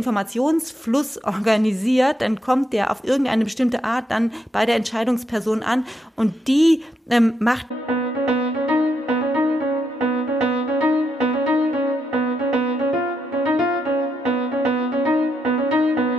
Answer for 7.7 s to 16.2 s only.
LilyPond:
\new Staff \with { instrumentName = "Upright piano" } { \time 4/4 \key b \lydian \tempo 4 = 113 r16 b8 cis'16 b8 cis'16 dis'8 r16 b16 cis'16 dis'8 cis'8 | r16 b8 cis'16 b8 cis'16 dis'8 r16 b16 cis'16 dis'8 cis'8 | r16 b8 cis'16 b8 cis'16 eis'8 r16 cis'16 dis'16 eis'8 cis'8 | r16 b8 cis'16 b8 cis'16 dis'8 r16 b16 cis'16 dis'8 b8 | }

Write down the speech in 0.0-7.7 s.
Informationsfluss organisiert, dann kommt der auf irgendeine bestimmte Art dann bei der Entscheidungsperson an und die ähm, macht